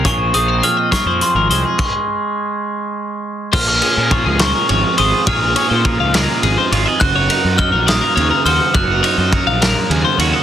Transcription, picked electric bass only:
\new Staff \with { instrumentName = "Picked electric bass" } { \clef bass \time 6/8 \key bes \minor \tempo 4. = 69 bes,,8 bes,,8 r8. f,16 r16 aes,,16 c,16 r16 | r2. | bes,,8 r16 bes,8 des,8 r16 aes,,16 r16 aes,,16 r16 | bes,,8 r16 bes,8 des,8 r16 aes,,16 r16 aes,,16 r16 |
ges,,8 r16 ges,8 bes,,8 r16 ees,16 r16 ees,16 r16 | ges,,8 r16 ges,8 bes,,8 r16 ees,16 r16 ees,16 r16 | }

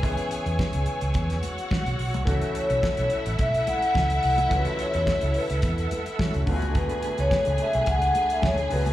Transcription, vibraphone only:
\new Staff \with { instrumentName = "Vibraphone" } { \time 4/4 \key fis \minor \tempo 4 = 107 b'2~ b'8 r4. | r8 cis''4 r8 e''8 fis''4 fis''8 | b'8 cis''8 cis''8 b'4 r4. | b'8. cis''8. e''8 fis''8. e''16 cis''8 b'8 | }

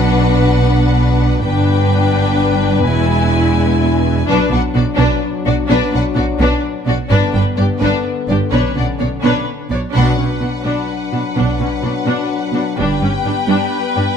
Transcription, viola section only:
\new Staff \with { instrumentName = "Viola section" } { \time 3/4 \key b \minor \tempo 4 = 127 d'2. | d'2. | e'2. | d'8 d'8 d'8 d'8 r8 d'8 |
d'8 d'8 d'8 d'8 r8 d'8 | d'8 d'8 d'8 d'8 r8 d'8 | d'8 d'8 d'8 d'8 r8 d'8 | d'8 cis'8 d'8 d'8 r8 d'8 |
d'8 cis'8 d'8 d'8 r8 d'8 | d'8 cis'8 d'8 d'8 r8 d'8 | }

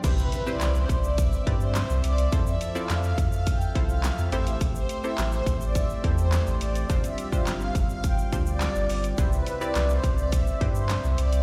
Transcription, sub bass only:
\new Staff \with { instrumentName = "Sub bass" } { \clef bass \time 4/4 \key c \major \tempo 4 = 105 c,8 r8 c,8 c,4 g,8. c,16 c,8 | f,8 r8 f,8 f,4 c,8. f,16 a,,8 | a,,8 r8 a,,8 a,,4 e,8. a,,16 a,,8 | g,,8 r8 g,,8 g,,4 d,8. g,,16 g,,8 |
c,8 r8 c,8 c,4 g,8. c,16 c,8 | }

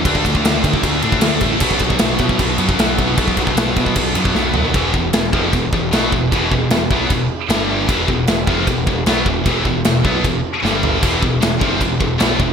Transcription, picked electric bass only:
\new Staff \with { instrumentName = "Picked electric bass" } { \clef bass \time 4/4 \key e \minor \tempo 4 = 153 d,8 d,8 d,8 d8 d,8 a,8 d,8 a,,8 | b,,8 b,,8 b,,8 b,8 b,,8 fis,8 b,,8 b,,8 | b,,8 b,,8 b,,8 b,8 b,,8 fis,8 b,,8 dis,8 | e,,8 e,,8 e,,8 f,,8 e,,8 e,,8 b,,8 e,,8 |
e,,8 e,,8 e,,8 b,,8 e,,8 r8 g,,4 | e,,8 e,,8 e,,8 f,,8 e,,8 e,,8 b,,8 e,,8 | e,,8 e,,8 e,,8 b,,8 e,,8 r8 g,,4 | e,,8 e,,8 e,,8 f,,8 e,,8 e,,8 b,,8 e,,8 | }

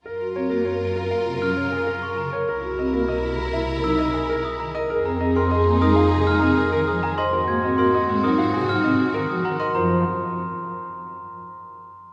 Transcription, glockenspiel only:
\new Staff \with { instrumentName = "Glockenspiel" } { \time 4/4 \key ges \lydian \tempo 4 = 99 r2 r16 f'''16 r8. des'''16 bes''16 r16 | r2 r16 e'''16 r8. dis'''16 bes''16 r16 | r16 bes''16 r16 c'''16 r8 ees'''16 r8 f'''16 r8. ees'''16 bes''16 c'''16 | r16 aes'''16 r16 c'''16 r8 ees'''16 r8 f'''16 r8. ees'''16 bes''16 c'''16 |
bes''8 r2. r8 | }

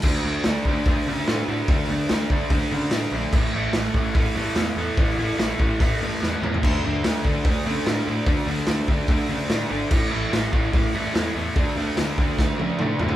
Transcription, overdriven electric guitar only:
\new Staff \with { instrumentName = "Overdriven electric guitar" } { \time 4/4 \key a \phrygian \tempo 4 = 146 <d a d'>8 <d a d'>8 <d a d'>8 <d a d'>8 <d a d'>8 <d a d'>8 <d a d'>8 <d a d'>8 | <d a d'>8 <d a d'>8 <d a d'>8 <d a d'>8 <d a d'>8 <d a d'>8 <d a d'>8 <d a d'>8 | <a, e a>8 <a, e a>8 <a, e a>8 <a, e a>8 <a, e a>8 <a, e a>8 <a, e a>8 <a, e a>8 | <a, e a>8 <a, e a>8 <a, e a>8 <a, e a>8 <a, e a>8 <a, e a>8 <a, e a>8 <a, e a>8 |
<d a d'>8 <d a d'>8 <d a d'>8 <d a d'>8 <d a d'>8 <d a d'>8 <d a d'>8 <d a d'>8 | <d a d'>8 <d a d'>8 <d a d'>8 <d a d'>8 <d a d'>8 <d a d'>8 <d a d'>8 <d a d'>8 | <a, e a>8 <a, e a>8 <a, e a>8 <a, e a>8 <a, e a>8 <a, e a>8 <a, e a>8 <a, e a>8 | <d a d'>8 <d a d'>8 <d a d'>8 <d a d'>8 <d a d'>8 <d a d'>8 <d a d'>8 <d a d'>8 | }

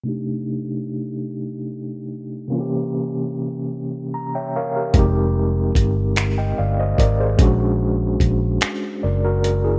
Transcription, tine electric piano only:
\new Staff \with { instrumentName = "Tine electric piano" } { \time 6/8 \key f \mixolydian \tempo 4. = 49 << { r2. | r2 bes''16 <des'' e'' g''>16 <bes' des'' f''>16 <g' bes'>16~ | <g' bes'>16 r4. <ees'' g''>16 <d'' f''>16 <c'' ees''>16 <bes' d''>16 <aes' c''>16~ | <aes' c''>16 r4. r16 <bes' d''>16 <fis' bes'>8 <e' aes'>16 | } \\ { <c a d' ees' g'>2. | <c e bes des' f' g'>2. | <aes c' ees' g'>2. | <aes cis' d' fis'>2. | } >> }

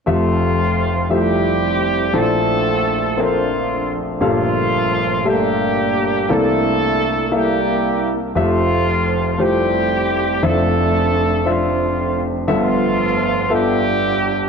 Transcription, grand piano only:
<<
  \new Staff \with { instrumentName = "Grand piano" } { \time 6/8 \key f \major \tempo 4. = 58 <a f' g' e''>4 r8 <f a g' e''>4 r8 | <c' e' a' d''>4 r8 <c' a' bes' c'' e''>4 r8 | <bes, g' a' f''>4 r8 <a bes g' a' e''>4 r8 | <bes e' a' d''>4 r8 <bes e' a' e''>4 r8 |
<a f' g' e''>4 r8 <f a g' c''>4 r8 | <d' e' f' c'' e''>4 r8 <d' f' c'' e''>4 r8 | <b f' a' e''>4 r8 <b f' a' e''>4 r8 | }
  \new Staff \with { instrumentName = "Grand piano" } { \clef bass \time 6/8 \key f \major <f,, f,>2. | <bes,, bes,>2. | <g,, g,>2. | <c, c>2. |
<f,, f,>2. | <f,, f,>2. | <g,, g,>2. | }
>>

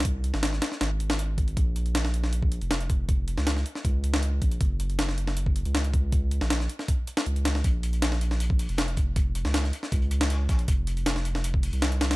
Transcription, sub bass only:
\new Staff \with { instrumentName = "Sub bass" } { \clef bass \time 4/4 \key bes \minor \tempo 4 = 158 c,8. aes,,8. r8 aes,,8 aes,,4. | bes,,2~ bes,,8. f,,4~ f,,16~ | f,,8. des,8. r8 des,4. bes,,8 | ges,,2~ ges,,8. des,4~ des,16~ |
des,8. bes,,8. r4. des,4 | bes,,2~ bes,,8. f,,4~ f,,16~ | f,,8. des,8. r8 des,4. bes,,8 | f,,2~ f,,8. c,4~ c,16 | }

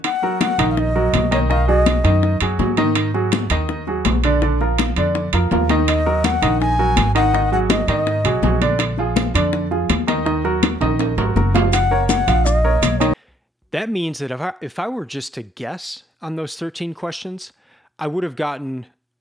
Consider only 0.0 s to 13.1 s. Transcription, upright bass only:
\new Staff \with { instrumentName = "Upright bass" } { \clef bass \time 4/4 \key ees \minor \tempo 4 = 164 r4. bes,,4. ces,4~ | ces,4. fis,4 fis,8 gis,4~ | gis,4. ees,4. bes,,4~ | bes,,4. f,4 f,8 ees,4~ |
ees,4. bes,,4. aes,,4~ | aes,,4. aes,4 ces,8 bes,,4~ | bes,,4. f,4. ees,4~ | ees,4. bes,,4 aes,,8 ges,,4~ |
ges,,4. bes,,4. ces,4 | }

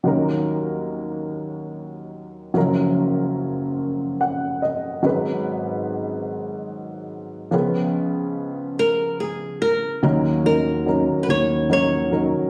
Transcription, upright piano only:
<<
  \new Staff \with { instrumentName = "Upright piano" } { \time 6/8 \key ees \minor \tempo 4. = 48 << { r2. | r2 ges''8 ees''8 | r2. | r2. |
r2. | } \\ { <ges des' ees' bes'>2. | <f ges des' bes'>2. | <ges ees' aes' ces''>2. | <f ces' des' aes'>2. |
<ges des' ees' bes'>8 <ges des' ees' bes'>8 <ges des' ees' bes'>4 <ges des' ees' bes'>8 <ges des' ees' bes'>8 | } >> }
  \new Staff \with { instrumentName = "Upright piano" } { \clef bass \time 6/8 \key ees \minor <ees, ees>2. | <ges,, ges,>2. | <aes,, aes,>2. | <des, des>2. |
<ees, ees>2. | }
>>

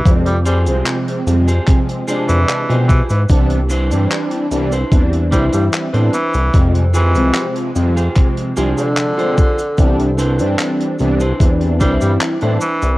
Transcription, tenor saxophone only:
\new Staff \with { instrumentName = "Tenor saxophone" } { \clef bass \time 4/4 \key c \major \tempo 4 = 74 r16 g16 g16 r2 e8 r16 e16 e16 | r2 r8 g16 g16 r8 e8 | r8 e8 r4. r16 d4~ d16 | r2 r8 g16 g16 r8 e8 | }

